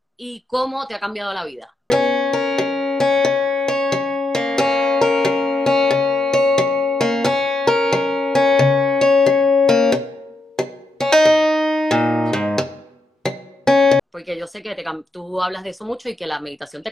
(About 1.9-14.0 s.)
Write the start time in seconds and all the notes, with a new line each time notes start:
1.92 F#2 C#4
2.33 A#4
2.58 F#3
3.00 C#4
3.25 C#3
3.68 C#5
3.92 F#3
4.35 A#3
4.58 F#2 C#4
5.01 A#4
5.25 F#3
5.66 C#4
5.91 C#3
6.33 C#5
6.58 F#3
7.01 A#3
7.24 F#2 C#4
7.67 A#4
7.92 F#3
8.35 C#4
8.59 C#3
9.01 C#5
9.26 F#3
9.69 A#3
9.92 B2
10.59 F#3
11.00 C#4
11.12 D#4
11.25 F#2
11.91 A#2
12.33 G#2
12.58 F#2
13.25 F#3
13.67 C#4
13.91 C#3